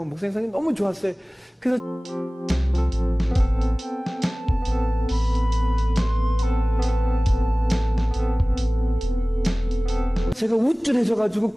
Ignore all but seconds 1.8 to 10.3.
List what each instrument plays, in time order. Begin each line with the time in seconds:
Already playing: tine electric piano F3 C4 A4, flute C6
2.04 tine electric piano F3 C4, closed hi-hat
2.09 tine electric piano G4
2.49 sub bass C2, snare, closed hi-hat
2.74 tine electric piano F3 C4, closed hi-hat
2.78 tine electric piano A4
2.92 sub bass A1, closed hi-hat
3.20 snare
3.31 tine electric piano B3
3.35 sub bass A1, tine electric piano C4, ambient pad A4 B4, kick, closed hi-hat
3.40 tine electric piano A4
3.61 closed hi-hat
3.79 flute G5, closed hi-hat
4.06 snare
4.22 flute A5, snare, closed hi-hat
4.48 kick
4.62 tine electric piano B3, closed hi-hat
4.66 sub bass A1, tine electric piano C4
4.72 tine electric piano A4
5.09 sub bass A1, flute B5, open hi-hat
5.35 closed hi-hat
5.52 closed hi-hat
5.78 closed hi-hat
5.96 flute C6, snare, closed hi-hat
6.39 tine electric piano B3 C4, flute A5, closed hi-hat
6.44 tine electric piano A4
6.79 tine electric piano B3, closed hi-hat
6.84 tine electric piano C4
6.89 tine electric piano A4
7.26 kick, closed hi-hat
7.70 snare, closed hi-hat
7.98 snare
8.11 tine electric piano B3, closed hi-hat
8.15 sub bass A1, tine electric piano C4
8.19 tine electric piano A4
8.40 kick
8.57 sub bass A1, closed hi-hat
9.01 sub bass E1, closed hi-hat
9.45 snare, closed hi-hat
9.71 closed hi-hat
9.86 tine electric piano B3 C4, closed hi-hat
9.90 tine electric piano A4
10.16 snare
10.27 tine electric piano F3